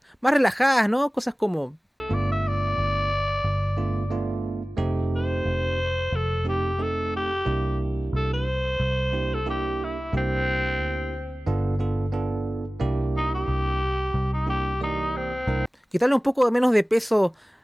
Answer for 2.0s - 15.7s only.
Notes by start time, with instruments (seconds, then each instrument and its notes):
2.00 tenor saxophone A4
2.09 fingered electric bass G1, tine electric piano A3 B3 D4 F4
2.14 tenor saxophone D5
2.32 tenor saxophone E5
2.48 tenor saxophone D5
2.78 fingered electric bass G1
3.44 fingered electric bass G1
3.77 tine electric piano A3 B3 D4 F4
4.10 tine electric piano A3 B3 D4 F4
4.77 fingered electric bass F1, tine electric piano A3 C4 D#4 G4
5.16 tenor saxophone C5
5.45 fingered electric bass F1
6.12 fingered electric bass F1, tenor saxophone A4
6.45 tine electric piano A3 C4 D#4 G4
6.49 tenor saxophone G4
6.79 tine electric piano A3 C4 D#4 A4
6.83 tenor saxophone A4
7.16 tenor saxophone G4
7.45 fingered electric bass C2, tine electric piano A#3 D4 E4 G4
8.13 fingered electric bass C2, tenor saxophone A4
8.34 tenor saxophone C5
8.80 fingered electric bass C2
9.13 tine electric piano A#3 D4 E4 G4
9.34 tenor saxophone A4
9.46 tine electric piano A#3 D4 E4 G4
9.50 tenor saxophone G4
9.84 tenor saxophone E4
10.13 fingered electric bass C2, tine electric piano A#3 D4 E4 G4
10.17 tenor saxophone C4
10.80 fingered electric bass D2
11.46 fingered electric bass G1, tine electric piano B3 D4 F4 A4
11.79 tine electric piano B3 D4 F4 A4
12.12 tine electric piano B3 D4 F4 A4
12.80 fingered electric bass C2, tine electric piano A#3 D4 E4 G4
13.17 tenor saxophone D#4
13.35 tenor saxophone G4
13.48 fingered electric bass C2
14.14 fingered electric bass C2
14.33 tenor saxophone D#4
14.46 tine electric piano A#3 D4 E4 G4, tenor saxophone G4
14.80 tine electric piano E3 A#3 G4 D5, tenor saxophone D#4
15.17 tenor saxophone C4
15.47 fingered electric bass C2, tine electric piano A#3 D4 E4 A#4